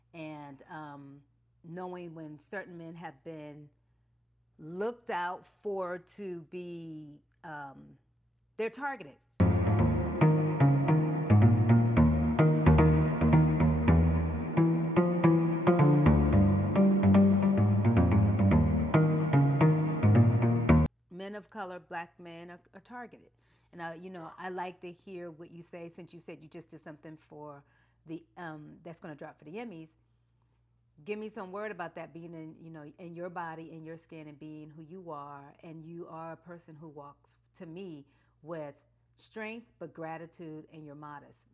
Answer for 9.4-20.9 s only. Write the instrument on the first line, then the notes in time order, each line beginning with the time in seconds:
cello
9.67 G#2
9.79 D#2
10.21 D#3
10.61 C#3
10.88 D#3
11.30 G#2
11.42 A#2
11.69 A#2
11.97 D#2
12.39 D#3
12.66 D#2
12.78 D#3
13.21 D#2
13.33 D#3
13.60 D#2
13.88 E2
14.58 E3
14.97 F3
15.24 E3
15.67 F3
15.79 D3
16.06 D2
16.33 G2
16.76 G3
17.03 G2
17.15 G3
17.42 G3
17.57 G#2
17.85 A#2
17.97 F2
18.12 G#2
18.39 G2
18.51 D#2
18.94 D#3
19.34 C#3
19.61 D#3
20.03 G#2
20.15 A#2
20.42 A#2
20.69 D#2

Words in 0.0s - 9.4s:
And um, knowing when certain men have been looked out for to be, um, they're targeted.